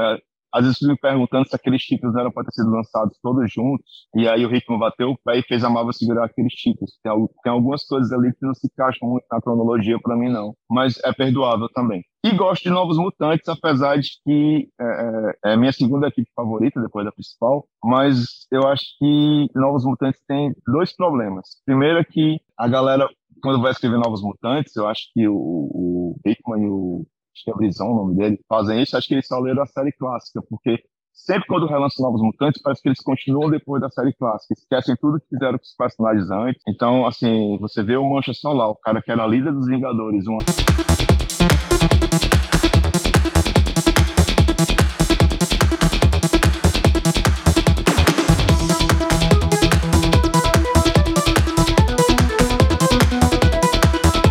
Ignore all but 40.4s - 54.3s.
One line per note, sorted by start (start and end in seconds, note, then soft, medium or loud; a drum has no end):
40.47 40.50 F3 medium
40.47 open hi-hat loud
40.58 40.63 E1 medium
40.58 closed hi-hat soft
40.58 shekere medium
40.68 40.71 E3 medium
40.68 kick loud
40.68 clap loud
40.68 closed hi-hat medium
40.68 shekere medium
40.78 40.81 E4 medium
40.78 closed hi-hat soft
40.78 shekere soft
40.89 40.94 E2 medium
40.89 40.94 E3 medium
40.89 open hi-hat loud
40.99 41.05 E1 medium
40.99 closed hi-hat soft
40.99 shekere medium
41.09 41.12 F3 medium
41.09 kick loud
41.09 closed hi-hat medium
41.09 shekere medium
41.19 41.25 E1 medium
41.19 closed hi-hat soft
41.19 shekere soft
41.30 open hi-hat loud
41.40 41.46 E1 medium
41.40 41.47 F3 medium
41.40 closed hi-hat soft
41.40 shekere medium
41.50 41.55 D3 medium
41.50 kick loud
41.50 clap loud
41.50 closed hi-hat medium
41.50 shekere medium
41.60 closed hi-hat soft
41.60 shekere soft
41.71 41.76 E1 loud
41.71 41.76 F4 medium
41.71 open hi-hat medium
41.80 41.87 E1 medium
41.80 41.86 E3 medium
41.80 closed hi-hat soft
41.80 shekere medium
41.91 41.94 E3 medium
41.91 kick loud
41.91 closed hi-hat medium
41.91 shekere medium
42.02 42.07 E1 medium
42.02 42.05 E4 medium
42.02 closed hi-hat soft
42.02 shekere soft
42.12 42.17 E3 medium
42.12 open hi-hat loud
42.21 42.28 E1 medium
42.21 closed hi-hat soft
42.21 shekere medium
42.32 42.35 F3 medium
42.32 kick loud
42.32 clap loud
42.32 closed hi-hat medium
42.32 shekere medium
42.43 closed hi-hat soft
42.43 shekere soft
42.53 42.59 E1 medium
42.53 42.56 E3 medium
42.53 clap medium
42.53 open hi-hat loud
42.63 42.69 E1 medium
42.63 42.66 E4 medium
42.63 shekere medium
42.73 42.79 E3 medium
42.73 kick loud
42.73 closed hi-hat medium
42.73 shekere medium
42.84 42.90 E2 medium
42.84 closed hi-hat soft
42.84 shekere soft
42.94 42.97 F3 medium
42.94 open hi-hat loud
43.04 43.10 E1 medium
43.04 closed hi-hat soft
43.04 shekere medium
43.15 43.18 E3 medium
43.15 kick loud
43.15 clap loud
43.15 closed hi-hat medium
43.15 shekere medium
43.25 43.28 E4 medium
43.25 closed hi-hat soft
43.25 shekere soft
43.35 43.41 E2 medium
43.35 43.40 E3 medium
43.35 open hi-hat medium
43.45 43.51 F1 medium
43.45 closed hi-hat soft
43.45 shekere medium
43.56 43.59 F3 medium
43.56 kick loud
43.56 closed hi-hat medium
43.56 shekere medium
43.66 43.72 E1 medium
43.66 closed hi-hat soft
43.66 shekere soft
43.76 43.79 E3 medium
43.76 open hi-hat loud
43.86 43.92 E1 medium
43.86 43.90 E4 medium
43.86 closed hi-hat soft
43.86 shekere medium
43.97 44.02 E3 medium
43.97 kick loud
43.97 clap loud
43.97 closed hi-hat medium
43.97 shekere medium
44.07 closed hi-hat soft
44.07 shekere soft
44.17 44.23 E2 medium
44.17 44.20 F3 medium
44.17 open hi-hat medium
44.28 44.33 E1 medium
44.28 closed hi-hat soft
44.28 shekere medium
44.38 44.41 E3 medium
44.38 kick loud
44.38 closed hi-hat medium
44.38 shekere medium
44.48 44.54 E1 medium
44.48 44.51 E4 medium
44.48 closed hi-hat soft
44.48 shekere soft
44.58 44.63 E3 medium
44.58 open hi-hat loud
44.68 44.74 E1 medium
44.68 closed hi-hat soft
44.68 shekere medium
44.79 44.82 F3 medium
44.79 kick loud
44.79 clap loud
44.79 closed hi-hat medium
44.79 shekere medium
44.89 closed hi-hat soft
44.89 shekere soft
45.00 45.05 E1 medium
45.00 45.03 E3 medium
45.00 open hi-hat medium
45.10 45.16 E1 medium
45.10 45.13 E4 medium
45.10 closed hi-hat soft
45.10 shekere medium
45.20 45.25 E3 medium
45.20 kick loud
45.20 closed hi-hat medium
45.20 shekere medium
45.30 45.36 E1 medium
45.30 closed hi-hat soft
45.30 shekere soft
45.41 45.44 F3 medium
45.41 open hi-hat loud
45.51 45.57 E1 medium
45.51 closed hi-hat soft
45.51 shekere medium
45.61 45.64 E3 medium
45.61 kick loud
45.61 clap loud
45.61 closed hi-hat medium
45.61 shekere medium
45.71 45.74 E4 medium
45.71 closed hi-hat soft
45.71 shekere soft
45.82 45.87 E1 medium
45.82 45.87 E3 medium
45.82 clap medium
45.82 open hi-hat medium
45.92 45.98 E1 medium
45.92 closed hi-hat soft
45.92 shekere medium
46.02 46.05 F3 medium
46.02 kick loud
46.02 closed hi-hat medium
46.02 shekere medium
46.13 46.18 E2 medium
46.13 closed hi-hat soft
46.13 shekere soft
46.23 46.26 E3 medium
46.23 open hi-hat loud
46.33 46.39 E1 medium
46.33 46.36 E4 medium
46.33 closed hi-hat soft
46.33 shekere medium
46.43 46.48 E3 medium
46.43 kick loud
46.43 clap loud
46.43 closed hi-hat medium
46.43 shekere medium
46.53 closed hi-hat soft
46.53 shekere soft
46.64 46.70 E2 medium
46.64 46.67 F3 medium
46.64 open hi-hat medium
46.74 46.80 F1 medium
46.74 closed hi-hat soft
46.74 shekere medium
46.84 46.87 E3 medium
46.84 kick loud
46.84 closed hi-hat medium
46.84 shekere medium
46.95 47.00 E1 medium
46.95 46.98 E4 medium
46.95 closed hi-hat soft
46.95 shekere soft
47.05 47.10 E3 medium
47.05 open hi-hat loud
47.15 47.21 E1 medium
47.15 closed hi-hat soft
47.15 shekere medium
47.26 47.29 F3 medium
47.26 kick loud
47.26 clap loud
47.26 closed hi-hat medium
47.26 shekere medium
47.36 closed hi-hat soft
47.36 shekere soft
47.46 47.52 E2 medium
47.46 47.49 E3 medium
47.46 open hi-hat medium
47.56 47.62 E1 medium
47.56 47.59 E4 medium
47.56 closed hi-hat soft
47.56 shekere medium
47.67 47.72 E3 medium
47.67 kick loud
47.67 closed hi-hat medium
47.67 shekere medium
47.77 47.83 E1 medium
47.77 closed hi-hat soft
47.77 shekere soft
47.87 47.90 F3 medium
47.87 snare medium
47.87 open hi-hat loud
47.87 zap medium
47.97 48.03 E2 medium
47.97 shekere medium
48.08 48.11 E3 medium
48.08 snare medium
48.08 clap loud
48.08 closed hi-hat medium
48.08 shekere medium
48.18 48.21 E4 medium
48.18 snare medium
48.18 closed hi-hat soft
48.18 shekere soft
48.28 48.34 A1 loud
48.28 48.33 E3 medium
48.28 mid tom medium
48.28 open hi-hat medium
48.39 48.44 A1 medium
48.39 closed hi-hat soft
48.39 mid tom medium
48.39 shekere medium
48.48 48.54 E3 medium
48.48 48.55 E4 loud
48.48 kick loud
48.48 closed hi-hat medium
48.48 crash medium
48.48 shekere medium
48.59 48.65 E1 medium
48.59 48.65 E3 medium
48.59 closed hi-hat soft
48.59 shekere soft
48.69 48.72 F3 medium
48.69 48.76 E4 medium
48.69 open hi-hat loud
48.80 48.85 E1 medium
48.80 48.86 E3 medium
48.80 closed hi-hat soft
48.80 shekere medium
48.90 48.93 E3 medium
48.90 48.96 E3 medium
48.90 kick loud
48.90 clap loud
48.90 closed hi-hat medium
48.90 shekere medium
49.00 49.03 E4 medium
49.00 49.06 E4 loud
49.00 closed hi-hat soft
49.00 shekere soft
49.11 49.16 E1 medium
49.11 49.16 E3 medium
49.11 49.17 E3 medium
49.11 clap medium
49.11 open hi-hat loud
49.21 49.26 E1 medium
49.21 49.27 E3 medium
49.21 closed hi-hat soft
49.21 shekere medium
49.31 49.34 F3 medium
49.31 49.37 G#4 medium
49.31 kick loud
49.31 closed hi-hat medium
49.31 shekere medium
49.41 49.47 E2 medium
49.41 49.47 E3 medium
49.41 closed hi-hat soft
49.41 shekere soft
49.52 49.55 E3 medium
49.52 49.58 G#4 medium
49.52 open hi-hat loud
49.62 49.68 E1 medium
49.62 49.68 E3 medium
49.62 49.65 E4 medium
49.62 closed hi-hat soft
49.62 shekere medium
49.72 49.77 E3 medium
49.72 kick loud
49.72 clap loud
49.72 closed hi-hat medium
49.72 shekere medium
49.82 49.89 E3 medium
49.82 closed hi-hat soft
49.82 shekere soft
49.93 49.98 E2 medium
49.93 49.99 E3 medium
49.93 49.96 F3 medium
49.93 open hi-hat medium
50.02 50.09 F1 medium
50.02 50.09 E3 medium
50.02 closed hi-hat soft
50.02 shekere medium
50.12 50.16 E3 medium
50.12 50.19 B4 loud
50.12 kick loud
50.12 closed hi-hat medium
50.12 shekere medium
50.23 50.29 E1 medium
50.23 50.27 E4 medium
50.23 50.30 E4 medium
50.23 closed hi-hat soft
50.23 shekere soft
50.34 50.39 E3 medium
50.34 50.40 B4 loud
50.34 open hi-hat loud
50.44 50.50 E1 medium
50.44 50.50 E4 medium
50.44 closed hi-hat soft
50.44 shekere medium
50.54 50.57 F3 medium
50.54 50.60 E4 medium
50.54 kick loud
50.54 clap loud
50.54 closed hi-hat medium
50.54 shekere medium
50.65 50.71 B4 loud
50.65 closed hi-hat soft
50.65 shekere soft
50.75 50.81 E2 loud
50.75 50.78 E3 medium
50.75 50.81 E4 medium
50.75 open hi-hat loud
50.85 50.91 E1 medium
50.85 50.88 E4 medium
50.85 50.91 E4 medium
50.85 shekere medium
50.95 51.00 E3 medium
50.95 51.02 D5 medium
50.95 kick loud
50.95 closed hi-hat medium
50.95 shekere medium
51.06 51.11 E1 medium
51.06 51.12 E4 medium
51.06 closed hi-hat soft
51.06 shekere soft
51.16 51.19 F3 medium
51.16 51.22 D5 medium
51.16 open hi-hat loud
51.26 51.32 E1 medium
51.26 51.32 E4 medium
51.26 closed hi-hat soft
51.26 shekere medium
51.37 51.40 E3 medium
51.37 kick loud
51.37 clap loud
51.37 closed hi-hat medium
51.37 shekere medium
51.47 51.50 E4 medium
51.47 51.53 E4 medium
51.47 closed hi-hat soft
51.47 shekere soft
51.57 51.63 E1 loud
51.57 51.62 E3 medium
51.57 51.63 E4 medium
51.57 open hi-hat loud
51.67 51.73 E1 medium
51.67 51.74 E4 medium
51.67 closed hi-hat soft
51.67 shekere medium
51.78 51.81 F3 medium
51.78 51.84 A4 loud
51.78 kick loud
51.78 closed hi-hat medium
51.78 shekere medium
51.88 51.94 E1 medium
51.88 51.94 B3 medium
51.88 closed hi-hat soft
51.88 shekere soft
51.98 52.01 E3 medium
51.98 52.04 B4 medium
51.98 open hi-hat loud
52.08 52.14 E1 medium
52.08 52.15 B3 medium
52.08 52.11 E4 medium
52.08 shekere medium
52.19 52.24 E3 medium
52.19 52.25 B3 medium
52.19 kick loud
52.19 clap loud
52.19 closed hi-hat medium
52.19 shekere medium
52.29 52.35 A4 loud
52.29 closed hi-hat soft
52.29 shekere soft
52.39 52.45 E1 loud
52.39 52.42 F3 medium
52.39 52.45 B3 medium
52.39 clap medium
52.39 open hi-hat loud
52.50 52.55 E1 medium
52.50 52.56 B3 medium
52.50 closed hi-hat soft
52.50 shekere medium
52.60 52.63 E3 medium
52.60 52.66 C5 medium
52.60 kick loud
52.60 closed hi-hat medium
52.60 shekere medium
52.70 52.76 E2 medium
52.70 52.76 B3 medium
52.70 52.73 E4 medium
52.70 closed hi-hat soft
52.70 shekere soft
52.80 52.85 E3 medium
52.80 52.86 C5 medium
52.80 open hi-hat loud
52.91 52.96 E1 medium
52.91 52.97 B3 medium
52.91 closed hi-hat soft
52.91 shekere medium
53.01 53.04 F3 medium
53.01 kick loud
53.01 clap loud
53.01 closed hi-hat medium
53.11 53.17 B3 medium
53.11 closed hi-hat soft
53.11 shekere soft
53.21 53.27 E2 medium
53.21 53.24 E3 medium
53.21 53.28 B3 medium
53.21 open hi-hat medium
53.32 53.37 F1 medium
53.32 53.38 B3 medium
53.32 53.35 E4 medium
53.32 closed hi-hat soft
53.32 shekere medium
53.42 53.47 E3 medium
53.42 53.48 B4 loud
53.42 kick loud
53.42 closed hi-hat medium
53.42 shekere medium
53.52 53.58 E1 medium
53.52 53.58 E4 medium
53.52 closed hi-hat soft
53.52 shekere soft
53.63 53.66 F3 medium
53.63 53.69 B4 loud
53.63 open hi-hat loud
53.73 53.79 E1 medium
53.73 53.79 E4 medium
53.73 closed hi-hat soft
53.73 shekere medium
53.83 53.86 E3 medium
53.83 53.89 E4 medium
53.83 kick loud
53.83 clap loud
53.83 closed hi-hat medium
53.83 shekere medium
53.93 53.96 E4 medium
53.93 53.99 B4 loud
53.93 closed hi-hat soft
53.93 shekere soft
54.04 54.09 E2 loud
54.04 54.09 E3 medium
54.04 54.10 E4 medium
54.04 open hi-hat loud
54.14 54.20 E1 medium
54.14 54.20 E4 medium
54.14 closed hi-hat soft
54.14 shekere medium
54.24 54.27 F3 medium
54.24 54.30 A4 medium
54.24 kick loud
54.24 closed hi-hat medium
54.24 shekere medium